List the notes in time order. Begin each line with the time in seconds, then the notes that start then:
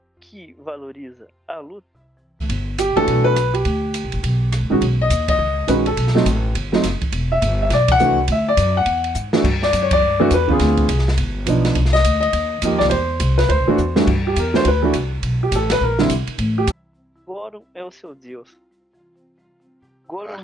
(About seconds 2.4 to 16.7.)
2.49 G1, kick, ride
2.78 G4, hi-hat pedal, ride
2.96 F#1 E3 A3 D4 F#4 A4, ride
3.07 B1, kick, ride
3.24 B4
3.36 cross-stick, hi-hat pedal, ride
3.54 G4, ride
3.65 D2, kick, ride
3.94 hi-hat pedal, ride
4.04 B1
4.12 A1, ride
4.23 B1, kick, ride
4.52 cross-stick, hi-hat pedal, ride
4.61 D2
4.70 A#1 D#3 G#3 C#4 F#4
4.81 B1, kick, ride
5.01 D#5
5.10 D#2, kick, hi-hat pedal, ride
5.28 D#5, kick, ride
5.38 C#2
5.67 A#1 D#3 G#3 C#4 F#4 B4, kick, hi-hat pedal, ride
5.86 A4, ride
5.97 B1, kick, ride
6.07 snare
6.15 F#3 A3 C4 D#4, snare
6.26 A1, kick, hi-hat pedal, ride
6.55 G1, kick, ride
6.72 F#3 A3 C4 D#4, snare
6.83 F#1, kick, snare, hi-hat pedal, ride
7.01 muted upright bass stroke, kick, ride
7.12 E1, kick, ride
7.32 E5
7.42 G1, kick, hi-hat pedal, ride
7.62 E5
7.70 B1 D5, kick, snare, ride
7.88 F#5, kick, ride
7.99 C2 E3 A3 D4 F#4, hi-hat pedal
8.28 D2, kick, ride
8.32 E5
8.48 D5
8.57 F#2, kick, hi-hat pedal, ride
8.77 F#5
8.86 E2, kick, ride
9.04 ride
9.15 G#2, hi-hat pedal
9.33 E3 A3 D4 F#4, snare
9.44 G2, kick, crash
9.63 D5, snare
9.73 F#2, kick, hi-hat pedal, ride
9.82 C#5
9.91 D5, kick, ride
10.01 G2
10.20 E3 A3 D4 F#4
10.31 E2 B4, kick, hi-hat pedal, ride
10.48 D3 B3 C4 F4, kick
10.52 G#4
10.59 D2, kick, snare, ride
10.77 kick, ride
10.88 C2, hi-hat pedal, ride
10.99 snare
11.08 snare
11.17 G1, kick, ride
11.46 B1 F3 B3 D4 D#4, kick, hi-hat pedal, ride
11.65 snare, ride
11.75 C2, kick, ride
11.85 snare
11.93 D#5, snare
12.04 D2, kick, hi-hat pedal, ride
12.20 D#5, ride
12.33 D#2, kick, ride
12.62 F2 F3 A#3 D#4 G4, kick, hi-hat pedal, ride
12.71 D#2
12.78 C2 D5, snare
12.90 E2 C5, kick, ride
13.20 C2, kick, hi-hat pedal, ride
13.38 B4, snare, ride
13.49 D2 C5, kick, ride
13.58 C2
13.67 A1 E3 A3 D4 F#4
13.78 E2, hi-hat pedal
13.96 G2 E3 A3 D4 F#4, snare
14.07 G2, kick, crash
14.27 G4
14.36 E2 A#4, hi-hat pedal, ride
14.54 E3 A3 D4 F#4 C5, snare
14.65 D2 B4, kick, ride
14.82 E3 A3 D4 F#4
14.93 C2, kick, hi-hat pedal, ride
15.22 B1, kick, ride
15.43 G4
15.51 A1 A4, kick, hi-hat pedal, ride
15.70 B4, snare, ride
15.81 A#1 A#4, kick
15.99 D3 G3 C4 E4, snare
16.09 C2, kick, hi-hat pedal, ride
16.27 muted upright bass stroke, ride
16.38 A1, kick, ride
16.58 G4
16.67 E2, kick, hi-hat pedal, ride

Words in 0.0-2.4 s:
que valoriza a luta,